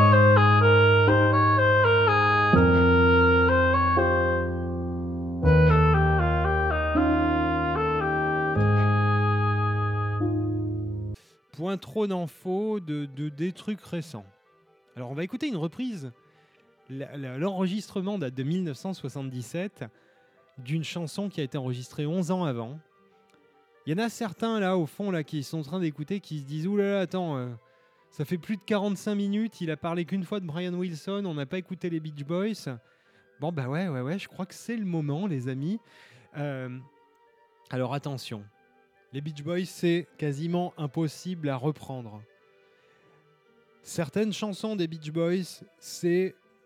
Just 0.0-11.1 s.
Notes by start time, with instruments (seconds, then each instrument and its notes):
Already playing: grand piano G#2, cor anglais C#5
0.13 cor anglais C5
0.37 cor anglais G#4
0.61 cor anglais A#4
1.07 grand piano D#4 G4, cor anglais C5
1.32 cor anglais C#5
1.58 cor anglais C5
1.85 cor anglais A#4
2.08 cor anglais G#4
2.53 grand piano F2, cor anglais A#4
3.49 cor anglais C5
3.74 cor anglais C#5
3.97 grand piano F4 G4, cor anglais C5
5.43 grand piano D#2, cor anglais B4
5.70 cor anglais A4
5.94 cor anglais G4
6.20 cor anglais F4
6.45 cor anglais G4
6.71 cor anglais D#4
6.95 grand piano C#4 D#4, cor anglais F4
7.76 cor anglais A4
8.01 cor anglais G4
8.56 grand piano G#2, cor anglais G#4
10.20 grand piano D#4 F4